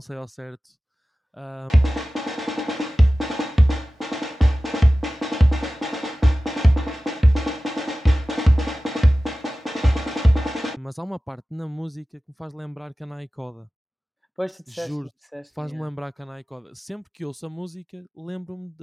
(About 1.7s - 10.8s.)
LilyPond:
\new DrumStaff \with { instrumentName = "Drums" } \drummode { \time 9/8 \tempo 4. = 99 bd16 sn16 sn8 sn16 sn16 sn16 sn16 sn16 sn16 sn8 bd8 sn16 sn16 sn8 | bd16 sn8. sn16 sn16 sn8 <bd sn>8 sn16 sn16 bd8 sn8 sn16 sn16 | bd16 sn16 sn8 sn16 sn16 sn8 <bd sn>8 sn16 sn16 bd16 sn16 sn8 sn8 | bd16 sn16 sn8 sn16 sn16 sn8 <bd sn>8 sn16 sn16 bd16 sn16 sn8 sn16 sn16 |
bd8 sn8 sn8 sn16 sn16 <bd sn>16 sn16 sn16 sn16 bd16 sn16 sn16 sn16 sn8 | }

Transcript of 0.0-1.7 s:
sei ao certo, ah,